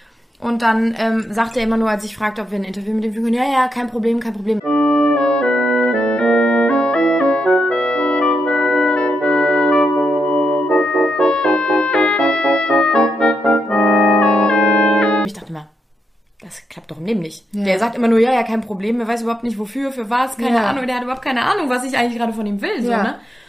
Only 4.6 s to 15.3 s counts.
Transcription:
X:1
M:6/8
L:1/8
Q:3/8=80
K:Bm
V:1 name="Flute"
d2 c B2 A | ^A2 c e c f | z b3 b2 | b b3 b2 |
[K:G#phr] a a a g g g | g g g =g g g | g3 g3 |]
V:2 name="Oboe"
d2 c B2 A | ^A2 c e c f | e2 d B2 A | B2 d z3 |
[K:G#phr] d2 c ^B2 G | e2 d c ^A ^e | d2 c ^B2 G |]
V:3 name="Clarinet"
D2 C B,2 A, | ^A,2 C E C F | z F3 F2 | F F3 F2 |
[K:G#phr] F F F F F F | E E E D D D | D3 D3 |]
V:4 name="French horn"
D2 C B,2 A, | ^A,2 C E C F | z D3 D2 | D D3 D2 |
[K:G#phr] D D D D D D | C C C ^A, A, A, | G,3 G,3 |]
V:5 name="Bassoon" clef=bass
D,2 C, B,,2 A,, | ^A,,2 C, E, C, F, | B,,3 B,,3 | D,3 D,3 |
[K:G#phr] F,, F,, F,, G,, G,, G,, | C, C, C, C, C, C, | ^B,,3 A,,3 |]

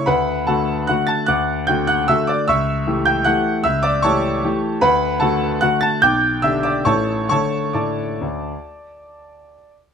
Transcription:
X:1
M:3/4
L:1/8
Q:1/4=148
K:D
V:1 name="Grand piano"
[Bfb]2 [Afa]2 [ff'] [aa'] | [fd'f']2 [gg'] [ff'] [ee'] [dd'] | [ec'e']3 [gg'] [ff']2 | [ee'] [dd'] [cac']4 |
[Bfb]2 [Afa]2 [ff'] [aa'] | [gd'g']2 [ee'] [dd'] [cac']2 | [cac']2 [dad']4- | [dad']4- [dad'] z |]
V:2 name="Grand piano"
D,,2 [D,A,F]2 [D,A,F]2 | D,,2 [D,A,F]2 [D,A,F]2 | C,,2 [E,A,G]2 [E,A,G]2 | C,,2 [E,A,G]2 [E,A,G]2 |
D,,2 [D,A,F]2 [D,A,F]2 | B,,,2 [D,DG]2 [A,,,E,A,A]2 | [D,A,A]2 A,,2 D,,2 | z6 |]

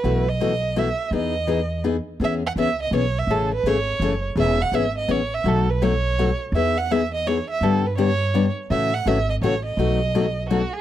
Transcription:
X:1
M:3/4
L:1/16
Q:"Swing" 1/4=166
K:E
V:1 name="Violin"
B2 d6 e4 | d8 z4 | e2 f2 e2 d2 c2 e2 | A2 B2 c6 z2 |
e2 f2 e2 d2 c2 e2 | A2 B2 c6 z2 | e2 f2 e2 d2 c2 e2 | A2 B2 c6 z2 |
e2 f2 e2 d2 c2 d2- | d8 F2 G2 |]
V:2 name="Steel-string acoustic guitar"
[B,,E,A,EF]2 z2 [B,,E,A,EF] z3 [B,,E,A,EF] z3 | [E,B,DG]2 z2 [E,B,DG] z3 [E,B,DG] z3 | [E,B,CG]2 z2 [E,B,CG] z3 [E,B,CG] z3 | [C,E,A,CG]2 z2 [C,E,A,CG] z3 [C,E,A,CG] z3 |
[E,B,CG]2 z2 [E,B,CG] z3 [E,B,CG] z3 | [B,,F,A,DF]2 z2 [B,,F,A,DF] z3 [B,,F,A,DF] z3 | [E,B,DG]2 z2 [E,B,DG] z3 [E,B,DG] z3 | [=D,=G,B,=D=G]2 z2 [D,G,B,DG] z3 [D,G,B,DG] z3 |
[C,E,A,CF]2 z2 [C,E,A,CF] z3 [C,E,A,CF] z3 | [B,,F,A,DF]2 z2 [B,,F,A,DF] z3 [B,,F,A,DF] z3 |]
V:3 name="Upright bass" clef=bass
B,,,12 | E,,12 | E,,4 C,,4 B,,,4 | A,,,4 G,,,4 F,,,4 |
E,,,4 G,,,4 A,,,4 | B,,,12 | E,,12 | =G,,12 |
A,,4 G,,,4 A,,,4 | B,,,12 |]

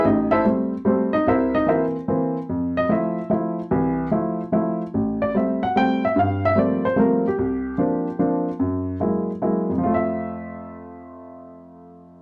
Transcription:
X:1
M:3/4
L:1/8
Q:"Swing" 1/4=147
K:F
V:1 name="Grand piano"
[_E_e] [=EAc=e] z2 [GAc] [_E_e] | [EBce] [_E_e] [=EBc=e] z3 | z _e =e2 z2 | z6 |
z d e _g =g e | f e d c B G- | G4 z2 | z6 |
[F,,F,A,Fe]6- | [F,,F,A,Fe]6 |]
V:2 name="Grand piano"
A,,,2 [G,A,C] z [G,A,C] z | C,,2 [E,B,C] z [E,B,C] z | F,,2 [F,A,E] z [F,A,E] z | [C,,E,]2 [F,A,E] z [F,A,E] z |
A,,,2 [G,A,C] z [G,A,C] z | G,,2 [F,G,A,B,C] z [F,G,A,B,C] z | C,,2 [F,B,CD] z [F,B,CD] z | _G,,2 [_G,_A,B,_F] z [G,A,B,F] z |
z6 | z6 |]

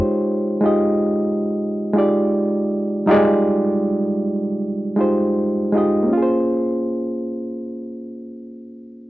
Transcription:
X:1
M:4/4
L:1/16
Q:"Swing 16ths" 1/4=79
K:Bbdor
V:1 name="Reed electric piano"
[A,EFGc]3 [A,EFGe]6 z [A,EFG=d]4- [A,EFGd] z | [G,A,EFG=d]6- [G,A,EFGd] z3 [A,EFGc]4 [A,EFGe]2 | [B,DFAc]16 |]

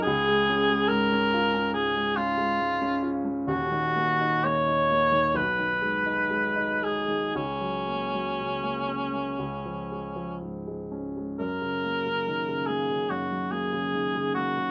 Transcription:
X:1
M:4/4
L:1/16
Q:1/4=67
K:F#
V:1 name="Cor anglais"
G4 A4 G2 E4 z2 | F4 c4 B6 G2 | C12 z4 | A6 G2 F2 G4 F2 |]
V:2 name="Grand piano" clef=bass
C,, G, C G, G,, C E C G,, G, C G, G,, C E C | [D,,,D,,] D, A, D A, D A, D, B,,, D, G, D G, D G, D, | C,, F, A, F, C, A, C A, C,, E, G, E, G,, G, C G, | F,, C, A, C, D, C, A, C, F,, F, A, C, D, C, A, C, |]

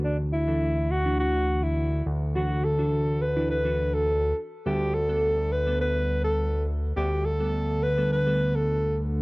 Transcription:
X:1
M:4/4
L:1/16
Q:1/4=104
K:G
V:1 name="Alto saxophone"
D2 E4 F2 F3 E3 z2 | F2 A4 B2 B3 A3 z2 | G2 A4 B2 B3 A3 z2 | G2 A4 B2 B3 A3 z2 |]
V:2 name="Synth keys"
[E,DF]2 z [E,DA]3 z [E,DE]6 z3 | [E,DF]2 z [E,DF]3 z [E,DE] z [E,DF]4- [E,DF] z2 | [G,B,A]2 z [G,B,A]3 z [G,B,A]6 z3 | [G,B,F]2 z [G,B,A]3 z [G,B,A] z [G,B,A]4- [G,B,A] z2 |]
V:3 name="Analog synth bass" clef=bass
D,,12- D,,2 D,,2- | D,,12- D,,2 z2 | D,,16 | D,,16 |]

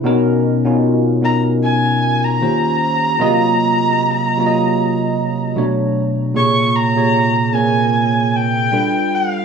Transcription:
X:1
M:4/4
L:1/16
Q:"Swing 16ths" 1/4=76
K:Bbm
V:1 name="Erhu"
z6 ^a2 _a3 ^a4- a- | ^a12 z4 | d'2 b4 a4 =g4 f2 |]
V:2 name="Tine electric piano"
[=B,,=B,^C^D^A]2 z [B,,B,CDF]2 z [B,,B,CDA]6 [E,_B,_DF=G=c]3 z | [C,G,B,Fe]4- [C,G,B,Fe] z [C,G,B,Fde]6 [=B,,^F,=A,=D_d]3 z | [B,,C,B,Ad]2 z [B,,C,B,Ad]2 z [B,,B,CAB]6 [=G,=DF=A=B]3 z |]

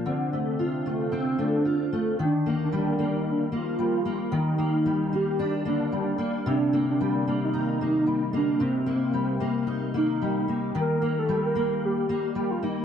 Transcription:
X:1
M:4/4
L:1/16
Q:1/4=112
K:Eblyd
V:1 name="Soft synth lead"
C8- C2 D4 z2 | D3 D D3 E D2 F6 | E6 G2 G2 D4 z2 | D3 D D3 E6- E D2 |
C4 C4 z2 E4 z2 | B3 A2 B3 G4 G F E2 |]
V:2 name="Steel-string acoustic guitar"
D,2 A,2 F2 A,2 C2 A,2 F2 A,2 | E,2 B,2 G,2 B,4 B,2 G,2 B,2 | E,2 B,2 G,2 B,2 D2 B,2 G,2 B,2 | C,2 B,2 G,2 B,2 E2 B,2 G,2 B,2 |
C,2 B,2 G,2 B,2 E2 B,2 G,2 B,2 | E,2 B,2 G,2 B,4 B,2 G,2 B,2 |]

